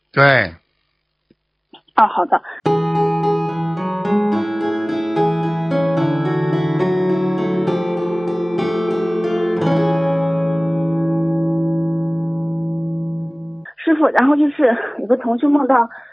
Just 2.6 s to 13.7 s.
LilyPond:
\new Staff \with { instrumentName = "Steel-string acoustic guitar" } { \time 6/8 \key a \major \tempo 4. = 68 << { gis'8 gis'8 gis'2 | e'8 gis'8 e'8 gis'8 e'8 cis'8 | e'8 fis'8 e'8 fis'8 e'8 a8 | g'8 g'8 g'8 g'8 g'8 f'8 |
<e cis' e' gis'>2.~ | <e cis' e' gis'>2. | } \\ { e4. e8 fis8 gis8 | a,4. e4. | d4. fis4. | f4. a4. |
a,2.~ | a,2. | } >> }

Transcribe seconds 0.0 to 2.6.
对，哦，好的，